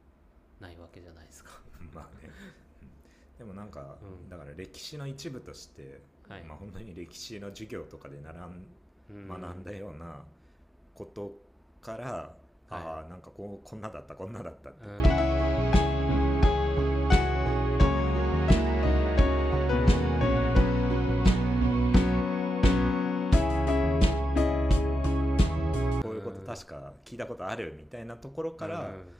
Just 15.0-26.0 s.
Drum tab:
CC |----------------|----------------|--------x---x---|----------------|
RD |x-xxx-x-x-x-x-x-|x-xxxxx-x-x-x-x-|x-x-x-x---------|----------------|
HH |----------------|----------------|----------------|xxx-x-x-x-x-x-xx|
SD |----o-------o---|----o-------o---|----o---o---o---|----o-------o---|
FT |------o---------|------o-------o-|------o---------|------o------o--|
BD |o---o---o---o---|o---o---o---o---|o---o---o---o---|o---o---o---o---|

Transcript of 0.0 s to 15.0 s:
ないわけじゃないですか。まあね、うん。でもなんか、うん。だから歴史の一部として、はい。まあ本当に歴史の授業とかで習んうん学んだようなことから、ああなんかこうこんなだったこんなだったって、うん。